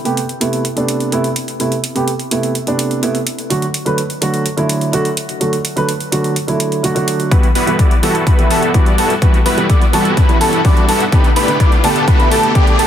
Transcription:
0.05 C3 A3 B3 G4, closed hi-hat
0.17 closed hi-hat
0.29 closed hi-hat
0.40 C3 A3 B3 E4, closed hi-hat
0.53 closed hi-hat
0.65 closed hi-hat
0.76 C3 A3 B3 D4, closed hi-hat
0.88 closed hi-hat
1.00 closed hi-hat
1.12 C3 A3 B3 E4, closed hi-hat
1.24 closed hi-hat
1.36 closed hi-hat
1.48 closed hi-hat
1.60 C3 A3 B3 E4, closed hi-hat
1.72 closed hi-hat
1.84 closed hi-hat
1.95 C3 A3 B3 G4, closed hi-hat
2.08 closed hi-hat
2.19 closed hi-hat
2.31 C3 A3 B3 E4, closed hi-hat
2.43 closed hi-hat
2.55 closed hi-hat
2.67 C3 A3 B3 D4, closed hi-hat
2.79 closed hi-hat
2.91 closed hi-hat
3.02 C3 A3 B3 E4, closed hi-hat
3.15 closed hi-hat
3.27 closed hi-hat
3.39 closed hi-hat
3.50 D3 F#3 A3 F#4, closed hi-hat
3.62 closed hi-hat
3.74 closed hi-hat
3.86 D3 F#3 A3 B4, closed hi-hat
3.98 closed hi-hat
4.10 closed hi-hat
4.21 D3 F#3 A3 F#4, closed hi-hat
4.34 closed hi-hat
4.46 closed hi-hat
4.57 D3 F#3 A3 E4, closed hi-hat
4.69 closed hi-hat
4.81 closed hi-hat
4.93 D3 F#3 A3 F#4, closed hi-hat
5.05 closed hi-hat
5.17 closed hi-hat
5.29 closed hi-hat
5.40 D3 F#3 A3 F#4, closed hi-hat
5.53 closed hi-hat
5.65 closed hi-hat
5.76 D3 F#3 A3 B4, closed hi-hat
5.89 closed hi-hat
6.00 closed hi-hat
6.12 D3 F#3 A3 F#4, closed hi-hat
6.24 closed hi-hat
6.36 closed hi-hat
6.48 D3 F#3 A3 E4, closed hi-hat
6.60 closed hi-hat
6.72 closed hi-hat
6.83 D3 F#3 A3 F#4, closed hi-hat
6.95 D3 F#3 A3 F#4, closed hi-hat
7.08 closed hi-hat
7.20 closed hi-hat
7.31 E3 G3 B3 E4 F#4 B4 B5, kick, closed hi-hat, riser
7.43 closed hi-hat
7.55 G3 B3 E4 F#4 B4 B5, open hi-hat
7.67 E3 G3 B3 A4, closed hi-hat
7.79 G3 B3 E4 F#4 D5 D6, kick, closed hi-hat
7.91 closed hi-hat
8.02 E3 G3 B3 E4 F#4 A4 A5, open hi-hat
8.15 closed hi-hat
8.27 G3 B3 E4 B5, kick, closed hi-hat
8.38 E3 G3 B3 E4, closed hi-hat
8.50 G3 B3 E4 F#4 A4 A5, open hi-hat
8.63 closed hi-hat
8.74 E3 G3 B3 E4 F#4 D6, kick, closed hi-hat
8.86 closed hi-hat
8.98 G3 B3 E4 F#4 A4 A5, open hi-hat
9.10 closed hi-hat
9.21 E3 G3 B3 E4 F#4 B4 B5, kick, closed hi-hat
9.34 closed hi-hat
9.46 G3 B3 E4 F#4 B4 B5, open hi-hat
9.57 E3 G3 B3 A4, closed hi-hat
9.69 G3 F#4 D5 D6, kick, closed hi-hat
9.81 closed hi-hat
9.93 E3 G3 B3 E4 F#4 A4 A5, open hi-hat
10.05 closed hi-hat
10.17 G3 B3 E4 F#4 B4 B5, kick, closed hi-hat
10.29 E3 G3 B3 E4, closed hi-hat
10.41 G3 B3 E4 F#4 A4 A5, open hi-hat
10.53 closed hi-hat
10.64 E3 G3 B3 F#4 D5 D6, kick, open hi-hat
10.77 closed hi-hat
10.88 G3 B3 E4 F#4 A4 A5, open hi-hat
11.00 closed hi-hat
11.12 D3 A3 B3 D4 G4 B4 B5, kick, closed hi-hat
11.24 closed hi-hat
11.36 A3 B3 D4 G4 B4 B5, open hi-hat
11.48 D3 A3 B3 B4, closed hi-hat
11.60 B3 G4 D6, kick, closed hi-hat
11.72 closed hi-hat
11.83 D3 A3 B3 D4 G4 A4 A5, open hi-hat
11.96 closed hi-hat
12.08 A3 B3 D4 G4 B4 B5, kick, closed hi-hat
12.19 D3 A3 B3 E4, closed hi-hat
12.31 A3 B3 D4 G4 A4 A5, open hi-hat
12.43 closed hi-hat
12.55 D3 A3 B3 D4 G4 D5 D6, kick, closed hi-hat
12.67 closed hi-hat
12.79 A3 B3 D4 G4 A4 A5, open hi-hat

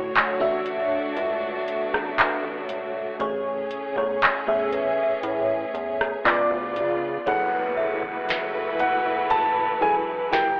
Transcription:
Already playing: A2 D3 A3 D4 F#4 C#5
0.15 A1, clap, closed hi-hat
0.40 A1 A3 D4 F#4 E5
0.66 closed hi-hat
1.16 C#2 B3, closed hi-hat
1.68 closed hi-hat
1.93 A1, cross-stick
2.19 clap, closed hi-hat
2.44 A1
2.69 E1, closed hi-hat
3.19 A1 A2 A3 C#4 G#4 C#5, kick, closed hi-hat
3.71 closed hi-hat
3.96 E2 A2 A3 G#4 C#5, kick, cross-stick
4.22 E2, clap, closed hi-hat
4.47 E2 A2 A3 G#4 E5
4.72 B4, closed hi-hat
5.03 E5
5.23 A2, closed hi-hat
5.74 E2, closed hi-hat
6.01 cross-stick
6.25 C#2 C#3 B3 D4 F4 D5, clap, closed hi-hat
6.50 D2
6.76 C#3, closed hi-hat
7.26 F#1 E3 F#3 A3 E4 F#4 G#4 A4 B4 C#5 F#5, kick, closed hi-hat, downlifter
7.77 E5
8.03 kick
8.29 snare, closed hi-hat
8.79 F#5, closed hi-hat
9.30 A5 B5, closed hi-hat
9.81 E1 F#3 E4 G#4 A4 B4 G#5
10.32 F#1 F#3 E4 G4 A#4 G5, snare, closed hi-hat

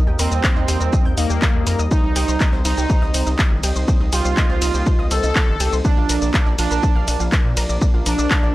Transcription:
Already playing: G3 A#3 D#4 A#4 D#5
0.07 D#2 G4 G5
0.19 D#2 C4 A#4 A#5, open hi-hat, shaker
0.32 D#2 D#5 D#6, shaker
0.44 G5 G6, kick, clap, shaker
0.56 D#2 D#4 D#5
0.68 D#2 G4 G5, open hi-hat, shaker
0.81 D#2 A#4 A#5, shaker
0.93 D#5 D#6, kick, shaker
1.05 D#2 G5 G6
1.18 D#2 A#3 D#4 D#5, open hi-hat, shaker
1.30 D#2 G4 G5, shaker
1.42 kick, clap, shaker
1.55 D#2
1.67 F2 A#4 A#5, open hi-hat, shaker
1.79 D#2 D#5 D#6, shaker
1.91 C4 D#4 C5, kick, shaker
2.04 C2 D#4 D#5
2.16 C2 G4 G5, open hi-hat, ride, shaker
2.28 C2 C5 C6, shaker
2.40 D#5 D#6, kick, clap, shaker
2.53 C2 C4 C5
2.65 C2 D#4 D#5, open hi-hat, ride, shaker
2.77 C2 G4 G5, shaker
2.90 C5 C6, kick, shaker
3.02 C2 D#5 D#6
3.14 C2 C4 C5, open hi-hat, ride, shaker
3.27 C2 D#4 D#5, shaker
3.39 kick, clap, shaker
3.51 G1
3.63 C2 G4 G5, open hi-hat, ride, shaker
3.76 C2 C5 C6, shaker
3.88 A#3 C4 C5, kick, shaker
4.00 C2 D#4 D#5
4.13 C2 F4 G4 G5, open hi-hat, ride, shaker
4.25 C2 C5 C6, shaker
4.37 D#5 D#6, kick, clap, shaker
4.50 C2 C4 C5
4.62 C2 D#4 D#5, open hi-hat, ride, shaker
4.74 C2 G4 G5, shaker
4.86 C5 C6, kick, shaker
4.99 C2 D#5 D#6
5.11 C2 C4 A4 C5, open hi-hat, ride, shaker
5.23 C2 D#4 D#5, shaker
5.36 kick, clap, shaker
5.48 G1
5.60 C2 G4 G5, open hi-hat, ride, shaker
5.73 C2 C5 C6, shaker
5.85 F3 A#3 D4 A#4 D5, kick, shaker
5.97 A#1 F4 F5
6.09 A#1 A#4 A#5, open hi-hat, ride, shaker
6.22 A#1 D5 D6, shaker
6.34 F5 F6, kick, clap, shaker
6.46 A#1 D4 D5
6.59 A#1 D4 F4 F5, open hi-hat, ride, shaker
6.71 A#1 A#4 A#5, shaker
6.83 D5 D6, kick, shaker
6.96 A#1 F5 F6
7.08 A#1 D4 D5, open hi-hat, ride, shaker
7.20 A#1 F4 F5, shaker
7.32 kick, clap, shaker
7.45 A#2
7.57 A#1 A#4 A#5, open hi-hat, ride, shaker
7.69 A#1 D5 D6, shaker
7.82 D4 D5, kick, shaker
7.94 A#1 F4 F5
8.06 A#1 D4 A#4 A#5, open hi-hat, ride, shaker
8.19 A#1 D5 D6, shaker
8.31 F5 F6, kick, clap, shaker
8.43 A#1 D4 D5

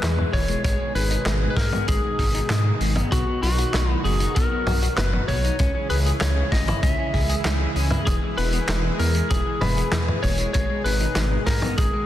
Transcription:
Already playing: B2 E3 G#3 E4 G#4 B4
0.03 E2 E3, snare, clap, closed hi-hat
0.18 E3, mid tom
0.33 E1 E3 C#5, kick, open hi-hat
0.48 G#3, closed hi-hat
0.64 G#1 D#3 G#3 D#4 C#5, kick, closed hi-hat
0.80 G#3
0.95 G#1 D#4 B4, open hi-hat
1.11 D#4, closed hi-hat
1.26 G#1 G#3, snare, clap, closed hi-hat
1.42 G#3
1.50 B4
1.56 G#2 G#3 A#4, kick, snare, open hi-hat
1.73 B3, closed hi-hat, mid tom
1.88 G#1 G#3 G#4, kick, closed hi-hat
2.04 G#3
2.19 G#1 D#4, kick, open hi-hat
2.34 D#4, closed hi-hat
2.50 G#2 G#3, snare, clap, closed hi-hat
2.65 G#3
2.81 G#1 G#3, open hi-hat
2.96 B3, closed hi-hat, mid tom
3.12 B1 F#3 B3 F#4, kick, closed hi-hat
3.27 B3
3.43 B1 F#4, open hi-hat
3.58 F#4, closed hi-hat
3.74 B1 B3, snare, clap, closed hi-hat
3.89 B3 E4
4.04 F#1 B3 G#4, open hi-hat
4.20 D#4, closed hi-hat
4.35 B1 B3 A#4, kick, closed hi-hat
4.51 B3
4.67 B1 F#4, open hi-hat, mid tom
4.82 F#4, closed hi-hat
4.97 F#1 B3 B4, snare, clap, closed hi-hat
5.13 B3, mid tom
5.28 B1 B3 C#5, kick, open hi-hat
5.44 D#4, closed hi-hat
5.59 C#2 C#3 E3 G#3 C#4 E4 G#4, kick, closed hi-hat
5.75 C#4
5.90 C#2 G#4 B4, open hi-hat
6.06 G#4, closed hi-hat
6.21 C#2 C#4 C#5, snare, clap, closed hi-hat
6.36 C#4
6.52 G#1 C#4 D#5, kick, snare, open hi-hat
6.67 E4, closed hi-hat, mid tom
6.83 C#2 C#4 E5, kick, closed hi-hat
6.98 C#4
7.14 C#2 G#4, kick, open hi-hat
7.29 G#4, closed hi-hat
7.44 C#2 C#4, snare, clap, closed hi-hat
7.60 C#4
7.76 C#2 C#4, open hi-hat
7.91 E4, closed hi-hat, mid tom
8.07 E1 B2 E3 G#4, kick, closed hi-hat
8.22 E3
8.38 E1 B3 B4, open hi-hat
8.53 B3, closed hi-hat
8.69 E1 E3, snare, clap, closed hi-hat
8.84 E3
8.99 E2 E3 A#4, open hi-hat
9.15 G#3, closed hi-hat
9.30 E1 E3 G#4, kick, closed hi-hat
9.46 E3
9.61 E1 B3 B4, open hi-hat, mid tom
9.77 B3, closed hi-hat
9.92 E2 E3, snare, clap, closed hi-hat
10.08 E3, mid tom
10.23 E1 E3 C#5, kick, open hi-hat
10.38 G#3, closed hi-hat
10.53 G#1 D#3 G#3 D#4 C#5, kick, closed hi-hat
10.70 G#3
10.84 G#1 D#4 B4, open hi-hat
11.00 D#4, closed hi-hat
11.15 G#1 G#3, snare, clap, closed hi-hat
11.32 G#3
11.46 G#2 G#3 A#4, kick, snare, open hi-hat
11.62 B3, closed hi-hat, mid tom
11.78 G#1 G#3 G#4, kick, closed hi-hat
11.93 G#3

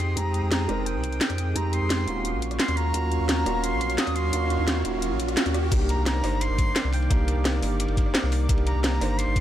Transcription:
Already playing: F2 G#3 C4 D#4 G4 C6 D#6
0.16 F2 G#3 C4 D#4 G4 A#5, kick, closed hi-hat, riser
0.34 closed hi-hat
0.43 F2
0.52 A#5, snare, closed hi-hat
0.68 F1 G#3 C4 D#4 A#4, cross-stick, closed hi-hat
0.86 G5, closed hi-hat
0.95 C2
1.04 kick, closed hi-hat
1.12 closed hi-hat
1.21 snare, closed hi-hat
1.30 F2, kick, cross-stick, closed hi-hat
1.38 closed hi-hat
1.55 F2 G#3 C4 D#4 G4 A#5, kick, closed hi-hat
1.73 C6, closed hi-hat
1.82 F2
1.90 snare, closed hi-hat
2.06 D#1 A#3 C#4 F4 F#4, kick, closed hi-hat
2.25 F#3 C#5 F5, closed hi-hat
2.34 A#1
2.42 kick, closed hi-hat
2.51 cross-stick, closed hi-hat
2.59 C6, snare, closed hi-hat
2.68 D#2, cross-stick, closed hi-hat
2.77 A#5, closed hi-hat
2.93 D#2 A#3 C#4 F4 F#4, kick, closed hi-hat
3.12 closed hi-hat
3.20 D#2
3.29 A#5, snare, closed hi-hat
3.45 D#1 A#3 C#4 F4 F#4, cross-stick, closed hi-hat
3.63 C6, closed hi-hat
3.72 A#1
3.81 kick, closed hi-hat
3.90 closed hi-hat
3.98 D#6, snare, closed hi-hat
4.07 D#2, kick, cross-stick, closed hi-hat
4.15 C6, closed hi-hat
4.32 D#2 A#3 C#4 F4 F#4, kick, closed hi-hat
4.50 closed hi-hat
4.59 D#2
4.68 snare, closed hi-hat
4.84 D#1 A#3 C#4 F4 F#4, kick, closed hi-hat
5.02 closed hi-hat
5.11 A#1
5.20 kick, closed hi-hat
5.28 cross-stick, closed hi-hat
5.37 snare, closed hi-hat
5.46 D#2, cross-stick, closed hi-hat
5.54 cross-stick, closed hi-hat
5.71 C2 D#3 A#3 D4 D#4 G4 D5, kick, closed hi-hat, crash, ride
5.81 ride
5.89 A#5, closed hi-hat, ride
5.98 C2
6.06 A#5, snare, closed hi-hat, ride
6.15 snare
6.23 G1 A#3 D4 D#4 C5, cross-stick, snare, open hi-hat, ride
6.41 C6, closed hi-hat, ride
6.50 G1
6.58 kick, closed hi-hat, ride
6.76 snare, closed hi-hat, ride
6.84 C2, cross-stick
6.92 G5, open hi-hat, ride
7.02 ride
7.10 C2 A#3 D4 D#4 G4, kick, closed hi-hat, ride
7.28 closed hi-hat, ride
7.37 C2
7.45 snare, closed hi-hat, ride
7.61 G1 A#3 D4 D#4 G4, open hi-hat, ride
7.80 closed hi-hat, ride
7.88 G1, ride
7.97 kick, closed hi-hat, ride
8.06 cross-stick
8.14 snare, closed hi-hat, ride
8.23 C2, cross-stick, snare
8.32 open hi-hat, ride
8.48 C2 A#3 D4 D#4 G4, kick, closed hi-hat, ride
8.57 ride
8.66 A#5, closed hi-hat, ride
8.75 C2
8.83 A#5, snare, closed hi-hat, ride
8.92 snare
9.00 G1 A#3 D4 D#4 C5, cross-stick, snare, open hi-hat, ride
9.18 C6, closed hi-hat, ride
9.27 G1
9.36 kick, closed hi-hat, ride

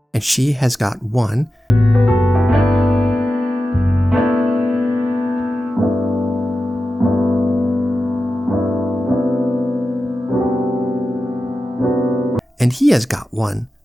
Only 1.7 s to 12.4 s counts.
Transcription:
Already playing: G3 B3 C#4 F#4
1.70 A1
1.94 G4 B4
2.07 F#1 F#4 A4
2.35 E4 G4
2.48 G1 A3 A#3 D4
2.54 B3 E4
3.74 F#1
4.12 A3 B3 D4
4.17 E4
5.77 G2 A3 B3
5.81 D4 E4
7.00 G2 A3 B3
7.04 D4 E4
8.48 G2 A3 B3
8.52 D4 E4
9.06 C3 G3 B3
9.10 D4 E4
10.28 C3 G3 B3
10.33 D4 F#4
10.41 G4
11.78 C3 G3 B3
11.83 D4 F#4
12.35 A2 G3

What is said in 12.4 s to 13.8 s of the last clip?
and he has got one